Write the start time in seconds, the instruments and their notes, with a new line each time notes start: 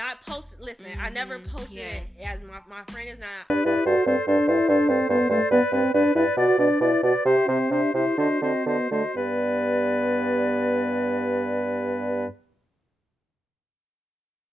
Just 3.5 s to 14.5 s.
Already playing: french horn D4, clarinet G4, oboe B4, flute D5
3.64 bassoon G2, french horn E4, clarinet G4, oboe B4, flute D5
3.84 bassoon G2, french horn F#4, clarinet A4, oboe C5, flute D5
4.05 bassoon G2, french horn C4, clarinet A4, oboe C5, flute D5
4.27 bassoon G2, french horn D4, clarinet A4, oboe C5, flute D5
4.48 bassoon G2, french horn E4, clarinet A4, oboe C5, flute D5
4.68 bassoon G2, french horn D4, clarinet A4, oboe C5, flute D5
4.88 bassoon G2, french horn C4, clarinet A4, oboe C5, flute D5
5.09 bassoon G2, french horn B3, clarinet A4, oboe C5, flute D5
5.29 bassoon G2, french horn A3, clarinet A4, oboe C5, flute D5
5.51 bassoon G2, french horn B3, oboe B4, clarinet B4, flute D5
5.72 bassoon G2, french horn C4, oboe B4, clarinet B4, flute D5
5.94 bassoon G2, french horn D4, clarinet B4, oboe B4, flute D5
6.15 bassoon G2, french horn E4, clarinet B4, oboe B4, flute D5
6.37 bassoon B2, french horn F#4, clarinet B4, flute D5, oboe D5
6.58 bassoon B2, french horn D4, clarinet B4, flute D5, oboe D5
6.81 bassoon B2, french horn E4, clarinet B4, flute D5, oboe D5
7.03 bassoon B2, french horn F#4, clarinet B4, oboe D5, flute D5
7.25 bassoon C3, french horn G4, clarinet G4, oboe C5, flute E5
7.48 bassoon C3, french horn C4, clarinet G4, oboe C5, flute E5
7.71 bassoon C3, french horn D4, clarinet G4, oboe C5, flute E5
7.94 bassoon C3, french horn E4, clarinet G4, oboe C5, flute E5
8.18 bassoon D3, french horn D4, clarinet F#4, oboe C5, flute D#5
8.41 bassoon D3, french horn C4, clarinet F#4, oboe C5, flute D#5
8.66 bassoon D3, french horn B3, clarinet F#4, oboe C5, flute D#5
8.91 bassoon D3, french horn A3, clarinet F#4, oboe C5, flute D#5
9.16 bassoon G2, french horn B3, clarinet G4, oboe B4, flute D5